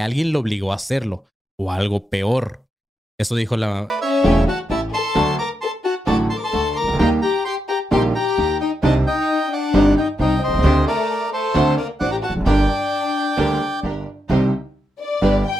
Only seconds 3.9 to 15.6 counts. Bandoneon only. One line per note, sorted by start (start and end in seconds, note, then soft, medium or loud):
4.01 4.44 C#5 medium
4.01 4.44 E5 medium
4.48 4.59 F#5 medium
4.48 4.58 A5 medium
4.71 4.81 E5 medium
4.71 4.81 A5 medium
4.94 5.36 A5 medium
4.94 5.36 C6 loud
5.38 5.49 A#5 medium
5.38 5.49 D6 loud
5.61 5.71 A5 medium
5.61 5.71 C6 medium
5.84 5.95 F#5 medium
5.84 5.95 A5 medium
6.07 6.17 A5 medium
6.07 6.17 D6 medium
6.30 6.37 A5 medium
6.30 6.37 C6 medium
6.37 6.44 D6 medium
6.44 6.74 A5 medium
6.44 6.77 C6 medium
6.76 6.97 A#5 medium
6.76 6.98 D6 medium
6.99 7.10 G5 medium
6.99 7.09 A#5 medium
7.22 7.44 G5 medium
7.22 7.44 A#5 medium
7.45 7.56 G5 medium
7.45 7.55 C6 medium
7.68 7.79 G5 medium
7.68 7.79 A#5 medium
7.92 8.03 G5 medium
7.92 8.02 C6 medium
8.15 8.58 G5 medium
8.15 8.57 A#5 medium
8.60 8.71 D#5 medium
8.60 8.71 G5 medium
8.84 8.95 D#5 medium
8.84 8.94 A5 medium
9.07 9.49 D#5 medium
9.07 9.53 G5 medium
9.53 9.95 D5 medium
9.53 9.94 F#5 medium
9.97 10.08 D#5 medium
9.97 10.07 G5 medium
10.20 10.41 D#5 medium
10.20 10.43 G5 medium
10.44 10.85 C5 medium
10.44 10.85 D#5 medium
10.87 11.30 A#4 medium
10.87 11.29 D5 medium
11.33 11.75 A4 medium
11.33 11.75 C5 medium
11.77 11.88 A#4 medium
11.77 11.87 D5 medium
12.00 12.11 D5 medium
12.00 12.11 F#5 medium
12.11 12.17 G5 medium
12.11 12.16 A#5 medium
12.23 12.34 F#5 medium
12.23 12.33 A5 medium
12.46 13.80 D5 medium
12.46 13.80 G5 medium